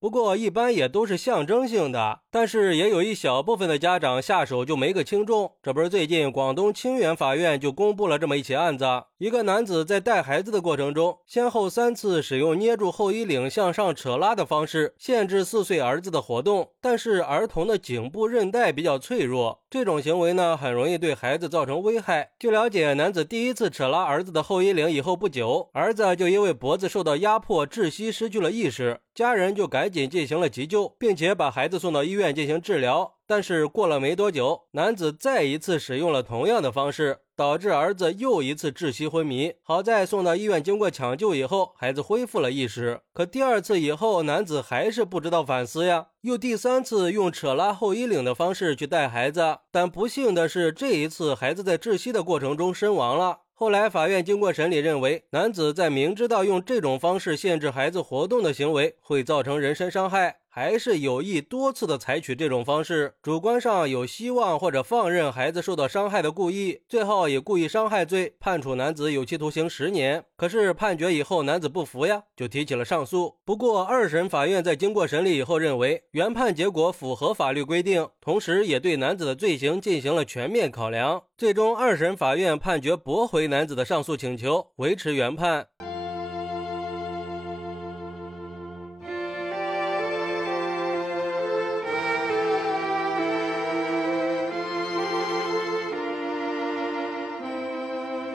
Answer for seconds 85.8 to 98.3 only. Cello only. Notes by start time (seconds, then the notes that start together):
85.82 F2
89.03 F4
89.51 G4
89.99 A4
90.46 G4
90.94 F4
91.39 A4
91.85 A#4
92.29 A4
92.73 G4
93.18 E4
94.49 F4
94.97 G4
95.45 A4
95.93 F4
97.43 E4